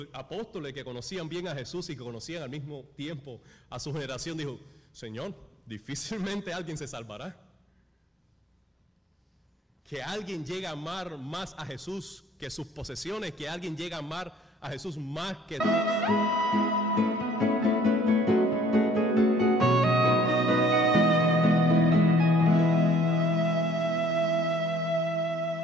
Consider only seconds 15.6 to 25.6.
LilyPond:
<<
  \new Staff \with { instrumentName = "Erhu" } { \time 3/4 \key e \major \tempo 4 = 134 e''8 e''8 b''4. r8 | r2. | r2. | cis''8 dis''4 dis''4.~ |
dis''2 r4 | e''2.~ | e''2. | }
  \new Staff \with { instrumentName = "Harp" } { \time 3/4 \key e \major r2. | a8 b8 cis'8 a'8 b'8 cis''8 | gis8 a8 fis'8 gis'8 a'8 fis''8 | b,8 fis8 b8 dis'8 b'8 fis''8 |
e8 gis8 b8 e'8 e''8 gis''8 | <gis b e'>2.~ | <gis b e'>2. | }
  \new Staff \with { instrumentName = "Nylon-string guitar" } { \time 3/4 \key e \major <e gis b e' gis'>8 r8 <gis b e' gis'>8 r8 <gis b e' gis'>8 r8 | <a cis' e' b'>8 r8 <a cis' e' b'>8 <a cis' e' b'>8 <a cis' e' b'>8 <a cis' e' b'>8 | <fis a cis' fis' gis'>8 r8 <a cis' fis' gis'>8 <a cis' fis' gis'>8 <a cis' fis' gis'>8 <a cis' fis' gis'>8 | <b, e fis b fis' b'>8 r8 <fis b dis' b'>8 r8 <fis b dis' b'>8 r8 |
<e gis b e' b'>8 r8 <gis b e' b'>8 <gis b e' b'>8 <gis b e' b'>8 r8 | <e gis b e' b'>2.~ | <e gis b e' b'>2. | }
>>